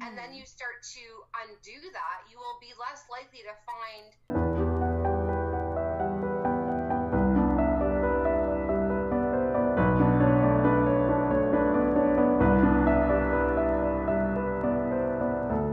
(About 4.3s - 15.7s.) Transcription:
4.35 7.10 E2 soft
4.35 4.72 B4 soft
4.57 4.95 B3 soft
4.57 4.95 G4 soft
4.81 5.19 F#5 soft
5.05 5.43 G3 soft
5.05 5.42 G5 soft
5.29 5.66 B4 soft
5.53 5.90 F#5 soft
5.76 5.99 E5 soft
6.00 6.36 G3 soft
6.00 6.36 F#5 soft
6.22 6.59 B4 soft
6.45 6.81 B3 soft
6.45 6.81 G5 soft
6.68 6.91 F#5 soft
6.90 7.13 B3 soft
6.90 7.13 G5 soft
7.13 9.73 C2 medium
7.13 7.49 B4 soft
7.36 7.72 B3 soft
7.36 7.72 D4 medium
7.58 7.94 E5 medium
7.81 8.16 G3 soft
7.81 8.16 D5 medium
8.03 8.38 B4 medium
8.25 8.60 E5 medium
8.48 8.69 D5 soft
8.69 9.03 G3 medium
8.69 9.03 E5 medium
8.90 9.25 B4 medium
9.11 9.46 B3 medium
9.11 9.46 D5 medium
9.33 9.55 C5 soft
9.54 9.77 B3 medium
9.54 9.76 D5 medium
9.77 12.36 B1 medium
9.77 10.12 B4 medium
10.00 10.34 B3 medium
10.00 10.19 D4 medium
10.20 10.55 D4 medium
10.20 10.55 C#5 medium
10.42 10.78 A3 medium
10.42 10.77 D5 medium
10.64 11.00 D4 medium
10.64 10.99 B4 medium
10.86 11.22 C#5 medium
11.09 11.44 D4 medium
11.09 11.31 B4 soft
11.31 11.65 A3 medium
11.31 11.65 C#5 medium
11.53 11.87 D4 medium
11.53 11.87 B4 medium
11.74 12.09 B3 medium
11.74 12.09 D5 medium
11.96 12.31 D4 medium
11.96 12.18 C#5 medium
12.18 12.40 B3 medium
12.18 12.40 D5 medium
12.40 15.46 C2 medium
12.40 12.76 B4 medium
12.63 13.00 B3 medium
12.63 12.99 D4 medium
12.87 13.24 E5 medium
13.09 13.48 G3 medium
13.09 13.48 D5 medium
13.33 13.73 B4 medium
13.57 13.98 E5 soft
13.82 14.09 D5 soft
14.08 14.52 G3 soft
14.08 14.52 E5 soft
14.36 14.80 B4 soft
14.63 15.09 B3 medium
14.63 15.09 D5 medium
14.91 15.20 C5 soft
15.21 15.50 B3 soft
15.21 15.50 D5 soft
15.50 15.72 D2 medium
15.50 15.72 A4 soft

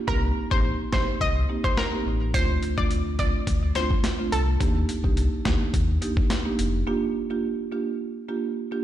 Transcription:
0.07 0.33 C2 loud
0.07 0.27 A#3 medium
0.07 0.27 C4 medium
0.07 0.27 D#4 medium
0.07 0.27 G4 loud
0.07 0.18 A#4 loud
0.07 kick loud
0.51 0.76 A1 medium
0.51 0.69 A#3 medium
0.51 0.69 C4 medium
0.51 0.70 D#4 medium
0.51 0.70 G4 medium
0.51 0.71 C5 medium
0.51 kick medium
0.92 1.06 A#1 medium
0.92 1.12 A#3 medium
0.92 1.12 C4 medium
0.92 1.12 D#4 medium
0.92 1.12 G4 medium
0.92 1.13 C5 medium
0.92 kick loud
0.92 snare loud
1.21 1.46 C2 loud
1.21 1.32 D#5 medium
1.21 kick medium
1.49 1.69 A#3 medium
1.49 1.69 C4 medium
1.49 1.69 D#4 medium
1.49 1.69 G4 medium
1.64 1.74 C5 medium
1.64 kick loud
1.77 2.18 A#4 medium
1.77 snare loud
1.92 2.11 A#3 medium
1.92 2.11 C4 medium
1.92 2.11 D#4 medium
1.92 2.11 G4 medium
2.06 2.36 A1 medium
2.34 2.59 D2 loud
2.34 2.54 A3 medium
2.34 2.54 C4 medium
2.34 2.54 D4 medium
2.34 2.54 F4 loud
2.34 2.45 C5 loud
2.34 kick loud
2.34 closed hi-hat medium
2.63 closed hi-hat soft
2.77 3.02 D2 medium
2.77 2.96 A3 medium
2.77 2.96 C4 medium
2.77 2.96 D4 medium
2.77 2.96 F4 medium
2.77 2.98 D5 medium
2.77 kick medium
2.91 closed hi-hat medium
3.19 3.32 C2 medium
3.19 3.39 A3 medium
3.19 3.39 C4 medium
3.19 3.39 D4 medium
3.19 3.39 F4 medium
3.19 3.39 D5 medium
3.19 kick loud
3.19 closed hi-hat soft
3.47 3.72 D2 loud
3.47 kick medium
3.47 closed hi-hat medium
3.75 3.95 A3 medium
3.75 3.95 C4 medium
3.75 3.95 D4 medium
3.75 3.96 F4 medium
3.75 3.86 C5 medium
3.75 snare medium
3.75 closed hi-hat medium
3.90 kick medium
4.04 snare loud
4.04 closed hi-hat medium
4.19 4.37 A3 medium
4.19 4.37 C4 medium
4.19 4.38 D4 medium
4.19 4.38 F4 medium
4.32 4.57 C2 medium
4.32 4.43 A4 medium
4.32 closed hi-hat medium
4.60 4.85 D#2 loud
4.60 4.80 A#3 medium
4.60 4.80 D4 medium
4.60 4.80 D#4 medium
4.60 4.80 G4 loud
4.60 kick loud
4.60 closed hi-hat medium
4.89 closed hi-hat soft
5.04 5.29 C2 medium
5.04 5.22 A#3 medium
5.04 5.22 D4 medium
5.04 5.22 D#4 medium
5.04 5.23 G4 medium
5.04 kick medium
5.17 closed hi-hat medium
5.45 5.59 D2 medium
5.45 5.65 A#3 medium
5.45 5.65 D4 medium
5.45 5.65 D#4 medium
5.45 5.65 G4 medium
5.45 kick loud
5.45 snare loud
5.45 closed hi-hat soft
5.74 5.99 D#2 loud
5.74 kick medium
5.74 closed hi-hat medium
6.02 6.21 A#3 medium
6.02 6.22 D4 medium
6.02 6.22 D#4 medium
6.02 6.22 G4 medium
6.02 closed hi-hat medium
6.17 kick medium
6.30 snare loud
6.30 closed hi-hat medium
6.45 6.64 A#3 medium
6.45 6.64 D4 medium
6.45 6.64 D#4 medium
6.45 6.64 G4 medium
6.59 6.84 F1 medium
6.59 closed hi-hat medium
6.87 7.06 A#3 medium
6.87 7.07 D4 medium
6.87 7.07 F4 medium
6.87 7.07 G4 loud
7.30 7.49 A#3 medium
7.30 7.49 D4 medium
7.30 7.49 F4 medium
7.30 7.49 G4 medium
7.72 7.91 A#3 medium
7.72 7.92 D4 medium
7.72 7.92 F4 medium
7.72 7.92 G4 medium
8.28 8.48 A#3 medium
8.28 8.48 D4 medium
8.28 8.48 F4 medium
8.28 8.48 G4 medium
8.72 8.84 A#3 medium
8.72 8.84 D4 medium
8.72 8.84 F4 medium
8.72 8.84 G4 medium

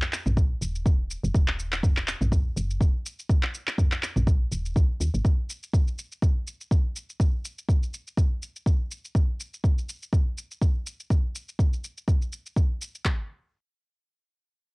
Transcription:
0.02 clap loud
0.02 shaker soft
0.13 clap loud
0.13 shaker loud
0.26 0.55 A#1 medium
0.26 mid tom medium
0.26 shaker soft
0.37 kick loud
0.37 shaker medium
0.61 1.16 D#1 medium
0.61 shaker loud
0.75 shaker soft
0.86 kick loud
0.86 shaker medium
1.11 shaker loud
1.23 1.31 F#1 loud
1.23 shaker soft
1.34 2.14 D#1 loud
1.34 kick loud
1.34 shaker medium
1.48 clap medium
1.59 shaker loud
1.72 clap medium
1.72 shaker soft
1.83 kick loud
1.83 mid tom medium
1.83 shaker medium
1.97 clap medium
1.97 shaker soft
2.08 clap medium
2.08 shaker loud
2.21 2.50 A#1 medium
2.21 mid tom medium
2.21 shaker soft
2.32 kick loud
2.32 mid tom medium
2.32 shaker medium
2.56 2.82 F#1 loud
2.56 shaker loud
2.71 shaker soft
2.81 2.90 D#1 medium
2.81 kick loud
2.81 shaker medium
3.06 shaker loud
3.19 shaker soft
3.30 kick loud
3.30 shaker medium
3.43 clap medium
3.55 shaker medium
3.67 clap medium
3.67 shaker soft
3.78 kick loud
3.78 mid tom medium
3.78 shaker medium
3.92 clap medium
3.92 shaker soft
4.03 clap medium
4.03 shaker medium
4.16 4.46 A#1 medium
4.16 mid tom medium
4.16 shaker soft
4.27 kick loud
4.27 shaker medium
4.52 4.75 D#1 medium
4.52 shaker medium
4.66 shaker soft
4.76 4.85 C#2 medium
4.76 kick loud
4.76 shaker medium
5.00 5.09 D#2 medium
5.00 shaker loud
5.14 5.21 G#1 loud
5.14 shaker soft
5.25 kick loud
5.25 shaker soft
5.50 shaker medium
5.63 shaker soft
5.74 kick loud
5.74 shaker soft
5.88 shaker soft
5.99 shaker medium
6.12 shaker soft
6.22 kick loud
6.22 shaker medium
6.47 shaker medium
6.61 shaker soft
6.71 kick loud
6.71 shaker soft
6.96 shaker medium
7.10 shaker soft
7.20 kick loud
7.20 shaker soft
7.45 shaker medium
7.58 shaker soft
7.69 kick loud
7.69 shaker soft
7.83 shaker soft
7.94 shaker medium
8.07 shaker soft
8.17 kick loud
8.17 shaker soft
8.43 shaker medium
8.56 shaker soft
8.66 kick loud
8.66 shaker soft
8.91 shaker medium
9.05 shaker soft
9.15 kick loud
9.15 shaker soft
9.40 shaker medium
9.54 shaker soft
9.64 kick loud
9.64 shaker soft
9.78 shaker soft
9.89 shaker medium
10.03 shaker soft
10.13 kick loud
10.13 shaker soft
10.38 shaker medium
10.51 shaker soft
10.61 kick loud
10.61 shaker soft
10.87 shaker medium
11.00 shaker soft
11.10 kick loud
11.10 shaker soft
11.35 shaker medium
11.49 shaker soft
11.59 kick loud
11.59 shaker soft
11.73 shaker soft
11.84 shaker medium
11.98 shaker soft
12.08 kick loud
12.08 shaker soft
12.22 shaker soft
12.33 shaker medium
12.46 shaker soft
12.56 kick loud
12.56 shaker soft
12.82 shaker medium
12.95 shaker soft
13.05 kick loud
13.05 clap medium

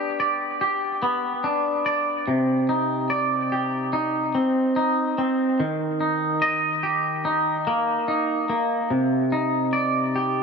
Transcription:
0.00 1.01 B3 medium
0.00 1.43 D4 medium
0.00 0.60 G4 medium
0.00 0.19 D5 medium
0.20 1.85 D5 medium
0.61 2.27 G4 medium
1.02 2.27 B3 medium
1.44 2.27 D4 medium
1.86 2.27 D5 medium
2.28 4.35 C3 medium
2.69 3.93 D#4 medium
3.10 5.17 D5 medium
3.52 6.83 G4 medium
3.93 4.76 D#4 medium
4.35 5.17 C4 medium
4.76 6.00 D#4 medium
5.18 5.59 C4 medium
5.60 7.67 D#3 medium
6.01 7.24 D#4 medium
6.42 8.50 D#5 medium
6.83 10.15 G4 medium
7.25 8.07 D#4 medium
7.67 8.48 A#3 medium
8.08 8.91 D#4 medium
8.49 8.91 A#3 medium
8.90 10.42 C3 medium
9.32 10.42 D#4 medium
9.73 10.42 D5 medium
10.16 10.42 G4 medium

